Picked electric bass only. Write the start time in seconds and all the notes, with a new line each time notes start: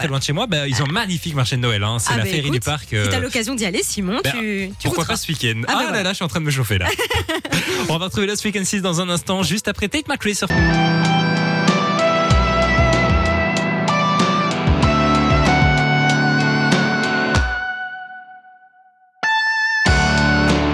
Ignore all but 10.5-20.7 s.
10.58 E3
12.30 B1
12.78 B1
13.10 E2
14.67 D2
14.83 D2
15.30 D2
15.61 D3
19.87 D2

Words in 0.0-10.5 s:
très loin de chez moi. Bah, ils ont un magnifique marché de Noël. Hein. C'est Ah, la bah, féerie du parc. Si euh, t'as l'occasion d'y aller, Simon, tu, tu Pourquoi goûteras. pas ce week-end Ah, Ah, là là, je suis en train de me chauffer là. On va retrouver Lost Weekend 6 dans un instant, juste après Take My Chris sur